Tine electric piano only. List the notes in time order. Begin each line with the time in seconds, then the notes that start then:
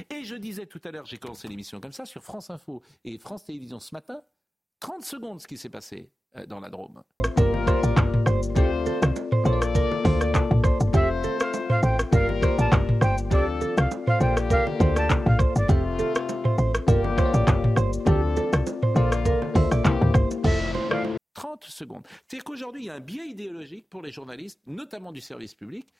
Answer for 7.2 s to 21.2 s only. Already playing: C4 F4 A4 E5
7.36 A#3 F4 G4 D5
7.66 A#3 F4 G4 D5
8.55 C4 E4 A4 D5
8.62 F4
9.44 A#3 F4 A4 C#5
9.53 D5
10.03 A#3 F4 A4 D5
10.34 A5
10.64 D5
10.93 C4 F4 G4 E5
11.01 A4
12.11 A#3 F4 G4 D5
12.41 A#3 F4 G4 D5
13.30 C4 F4 A4 D5
14.19 A#3 F4 A4 D5
14.79 A#3 F4 A4 D5
15.68 C4 F4 A4 E5
16.87 A#3 F4 G4 D5
17.16 A#3 F4 G4 C#5
17.25 D5
18.05 C4 F4 A4 D5
18.95 A#3 F4 A4 D5
19.54 A#3 F4 A4 E5
19.84 A#3 E4 G4 C5
20.43 A3 E4 F4 C5
20.89 A3 E4 F4 A4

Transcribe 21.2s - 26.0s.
30 secondes. C'est-à-dire qu'aujourd'hui, il y a un biais idéologique pour les journalistes, notamment du service public.